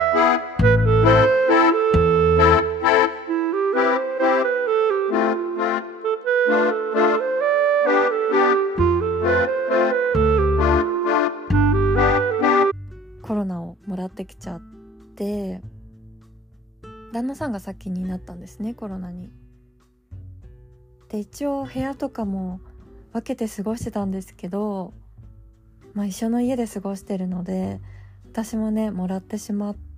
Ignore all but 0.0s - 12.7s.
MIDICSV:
0, 0, Header, 1, 4, 480
1, 0, Start_track
1, 0, Key_signature, 0, "minor"
1, 0, Tempo, 447094
1, 633, Time_signature, 3, 2, 24, 8
1, 2555, Tempo, 455927
1, 3516, Key_signature, 0, "major"
1, 13438, End_track
2, 0, Start_track
2, 0, Title_t, "Clarinet"
2, 0, Program_c, 0, 71
2, 0, Note_on_c, 0, 76, 78
2, 365, Note_off_c, 0, 76, 0
2, 662, Note_on_c, 0, 71, 100
2, 821, Note_off_c, 0, 71, 0
2, 831, Note_on_c, 0, 71, 52
2, 919, Note_on_c, 0, 69, 88
2, 935, Note_off_c, 0, 71, 0
2, 1126, Note_off_c, 0, 69, 0
2, 1133, Note_on_c, 0, 72, 97
2, 1608, Note_on_c, 0, 64, 85
2, 1625, Note_off_c, 0, 72, 0
2, 1861, Note_on_c, 0, 69, 86
2, 1877, Note_off_c, 0, 64, 0
2, 3044, Note_off_c, 0, 69, 0
2, 3510, Note_on_c, 0, 64, 76
2, 3768, Note_on_c, 0, 67, 66
2, 3783, Note_off_c, 0, 64, 0
2, 3979, Note_on_c, 0, 71, 72
2, 3995, Note_off_c, 0, 67, 0
2, 4222, Note_on_c, 0, 72, 60
2, 4238, Note_off_c, 0, 71, 0
2, 4459, Note_off_c, 0, 72, 0
2, 4466, Note_on_c, 0, 72, 83
2, 4700, Note_off_c, 0, 72, 0
2, 4729, Note_on_c, 0, 71, 72
2, 4969, Note_on_c, 0, 69, 88
2, 4985, Note_off_c, 0, 71, 0
2, 5213, Note_on_c, 0, 67, 72
2, 5229, Note_off_c, 0, 69, 0
2, 5433, Note_off_c, 0, 67, 0
2, 5439, Note_on_c, 0, 65, 53
2, 6122, Note_off_c, 0, 65, 0
2, 6411, Note_on_c, 0, 69, 76
2, 6519, Note_off_c, 0, 69, 0
2, 6635, Note_on_c, 0, 71, 82
2, 7110, Note_on_c, 0, 69, 60
2, 7125, Note_off_c, 0, 71, 0
2, 7351, Note_off_c, 0, 69, 0
2, 7369, Note_on_c, 0, 69, 76
2, 7635, Note_on_c, 0, 72, 73
2, 7651, Note_off_c, 0, 69, 0
2, 7852, Note_on_c, 0, 74, 92
2, 7868, Note_off_c, 0, 72, 0
2, 8333, Note_on_c, 0, 71, 73
2, 8349, Note_off_c, 0, 74, 0
2, 8591, Note_on_c, 0, 69, 64
2, 8606, Note_off_c, 0, 71, 0
2, 8816, Note_off_c, 0, 69, 0
2, 8825, Note_on_c, 0, 67, 77
2, 9159, Note_off_c, 0, 67, 0
2, 9304, Note_on_c, 0, 65, 90
2, 9535, Note_on_c, 0, 69, 66
2, 9551, Note_off_c, 0, 65, 0
2, 9797, Note_on_c, 0, 71, 74
2, 9813, Note_off_c, 0, 69, 0
2, 10011, Note_off_c, 0, 71, 0
2, 10017, Note_on_c, 0, 72, 60
2, 10238, Note_off_c, 0, 72, 0
2, 10269, Note_on_c, 0, 72, 69
2, 10485, Note_on_c, 0, 71, 67
2, 10501, Note_off_c, 0, 72, 0
2, 10732, Note_on_c, 0, 69, 86
2, 10748, Note_off_c, 0, 71, 0
2, 10984, Note_on_c, 0, 67, 64
2, 11000, Note_off_c, 0, 69, 0
2, 11236, Note_on_c, 0, 65, 57
2, 11252, Note_off_c, 0, 67, 0
2, 11952, Note_off_c, 0, 65, 0
2, 12174, Note_on_c, 0, 62, 77
2, 12406, Note_on_c, 0, 67, 66
2, 12422, Note_off_c, 0, 62, 0
2, 12640, Note_on_c, 0, 71, 72
2, 12656, Note_off_c, 0, 67, 0
2, 13010, Note_on_c, 0, 69, 59
2, 13026, Note_off_c, 0, 71, 0
2, 13121, Note_off_c, 0, 69, 0
2, 13127, Note_on_c, 0, 67, 82
2, 13438, Note_off_c, 0, 67, 0
2, 13438, End_track
3, 0, Start_track
3, 0, Title_t, "Accordion"
3, 0, Program_c, 1, 21
3, 146, Note_on_c, 1, 59, 71
3, 152, Note_on_c, 1, 64, 57
3, 161, Note_on_c, 1, 68, 70
3, 372, Note_off_c, 1, 59, 0
3, 375, Note_off_c, 1, 64, 0
3, 380, Note_off_c, 1, 68, 0
3, 1105, Note_on_c, 1, 60, 55
3, 1110, Note_on_c, 1, 64, 62
3, 1125, Note_on_c, 1, 69, 76
3, 1332, Note_off_c, 1, 60, 0
3, 1334, Note_off_c, 1, 64, 0
3, 1341, Note_off_c, 1, 69, 0
3, 1585, Note_on_c, 1, 60, 65
3, 1593, Note_on_c, 1, 64, 57
3, 1602, Note_on_c, 1, 69, 76
3, 1812, Note_off_c, 1, 60, 0
3, 1815, Note_off_c, 1, 64, 0
3, 1820, Note_off_c, 1, 69, 0
3, 2545, Note_on_c, 1, 60, 73
3, 2554, Note_on_c, 1, 64, 64
3, 2560, Note_on_c, 1, 69, 85
3, 2771, Note_off_c, 1, 60, 0
3, 2776, Note_off_c, 1, 64, 0
3, 2779, Note_off_c, 1, 69, 0
3, 3023, Note_on_c, 1, 60, 71
3, 3033, Note_on_c, 1, 64, 65
3, 3041, Note_on_c, 1, 69, 85
3, 3252, Note_off_c, 1, 60, 0
3, 3257, Note_off_c, 1, 64, 0
3, 3261, Note_off_c, 1, 69, 0
3, 3996, Note_on_c, 1, 60, 49
3, 4000, Note_on_c, 1, 64, 51
3, 4012, Note_on_c, 1, 67, 58
3, 4219, Note_off_c, 1, 60, 0
3, 4222, Note_off_c, 1, 64, 0
3, 4228, Note_off_c, 1, 67, 0
3, 4471, Note_on_c, 1, 60, 52
3, 4480, Note_on_c, 1, 64, 51
3, 4493, Note_on_c, 1, 67, 57
3, 4696, Note_off_c, 1, 60, 0
3, 4700, Note_off_c, 1, 64, 0
3, 4707, Note_off_c, 1, 67, 0
3, 5421, Note_on_c, 1, 57, 51
3, 5426, Note_on_c, 1, 60, 48
3, 5443, Note_on_c, 1, 65, 55
3, 5650, Note_off_c, 1, 57, 0
3, 5653, Note_off_c, 1, 60, 0
3, 5661, Note_off_c, 1, 65, 0
3, 5906, Note_on_c, 1, 57, 52
3, 5912, Note_on_c, 1, 60, 43
3, 5919, Note_on_c, 1, 65, 56
3, 6133, Note_off_c, 1, 57, 0
3, 6136, Note_off_c, 1, 60, 0
3, 6140, Note_off_c, 1, 65, 0
3, 6866, Note_on_c, 1, 57, 56
3, 6877, Note_on_c, 1, 62, 50
3, 6884, Note_on_c, 1, 65, 50
3, 7095, Note_off_c, 1, 57, 0
3, 7100, Note_off_c, 1, 62, 0
3, 7104, Note_off_c, 1, 65, 0
3, 7352, Note_on_c, 1, 57, 58
3, 7353, Note_on_c, 1, 62, 52
3, 7365, Note_on_c, 1, 65, 64
3, 7579, Note_off_c, 1, 57, 0
3, 7580, Note_off_c, 1, 62, 0
3, 7586, Note_off_c, 1, 65, 0
3, 8303, Note_on_c, 1, 59, 58
3, 8323, Note_on_c, 1, 62, 49
3, 8331, Note_on_c, 1, 67, 58
3, 8537, Note_off_c, 1, 59, 0
3, 8547, Note_off_c, 1, 62, 0
3, 8551, Note_off_c, 1, 67, 0
3, 8787, Note_on_c, 1, 59, 61
3, 8796, Note_on_c, 1, 62, 54
3, 8804, Note_on_c, 1, 67, 66
3, 9022, Note_off_c, 1, 59, 0
3, 9027, Note_off_c, 1, 62, 0
3, 9031, Note_off_c, 1, 67, 0
3, 9747, Note_on_c, 1, 57, 48
3, 9762, Note_on_c, 1, 60, 55
3, 9775, Note_on_c, 1, 65, 50
3, 9986, Note_off_c, 1, 57, 0
3, 9994, Note_off_c, 1, 60, 0
3, 10000, Note_off_c, 1, 65, 0
3, 10234, Note_on_c, 1, 57, 57
3, 10243, Note_on_c, 1, 60, 48
3, 10256, Note_on_c, 1, 65, 58
3, 10470, Note_off_c, 1, 57, 0
3, 10475, Note_off_c, 1, 60, 0
3, 10481, Note_off_c, 1, 65, 0
3, 11181, Note_on_c, 1, 57, 52
3, 11191, Note_on_c, 1, 62, 50
3, 11203, Note_on_c, 1, 65, 60
3, 11424, Note_off_c, 1, 57, 0
3, 11429, Note_off_c, 1, 62, 0
3, 11435, Note_off_c, 1, 65, 0
3, 11676, Note_on_c, 1, 57, 59
3, 11685, Note_on_c, 1, 62, 48
3, 11686, Note_on_c, 1, 65, 59
3, 11909, Note_off_c, 1, 57, 0
3, 11913, Note_off_c, 1, 62, 0
3, 11914, Note_off_c, 1, 65, 0
3, 12633, Note_on_c, 1, 59, 61
3, 12646, Note_on_c, 1, 62, 51
3, 12648, Note_on_c, 1, 67, 63
3, 12860, Note_off_c, 1, 59, 0
3, 12866, Note_off_c, 1, 62, 0
3, 12867, Note_off_c, 1, 67, 0
3, 13109, Note_on_c, 1, 59, 59
3, 13118, Note_on_c, 1, 62, 58
3, 13122, Note_on_c, 1, 67, 69
3, 13336, Note_off_c, 1, 59, 0
3, 13340, Note_off_c, 1, 62, 0
3, 13342, Note_off_c, 1, 67, 0
3, 13438, End_track
4, 0, Start_track
4, 0, Title_t, "Upright bass"
4, 0, Program_c, 2, 32
4, 635, Note_on_c, 2, 33, 88
4, 1258, Note_off_c, 2, 33, 0
4, 2079, Note_on_c, 2, 40, 99
4, 2705, Note_off_c, 2, 40, 0
4, 9290, Note_on_c, 2, 41, 66
4, 9919, Note_off_c, 2, 41, 0
4, 10731, Note_on_c, 2, 38, 69
4, 11358, Note_off_c, 2, 38, 0
4, 12159, Note_on_c, 2, 31, 77
4, 12779, Note_off_c, 2, 31, 0
4, 13438, End_track
0, 0, End_of_file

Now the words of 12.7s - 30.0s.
コロナをもらってきちゃって、旦那さんが先になったんですね、コロナに。で、一応部屋とかも分けて過ごしてたんですけど、まあ一緒の家で過ごしてるので、私もね、もらってしまっ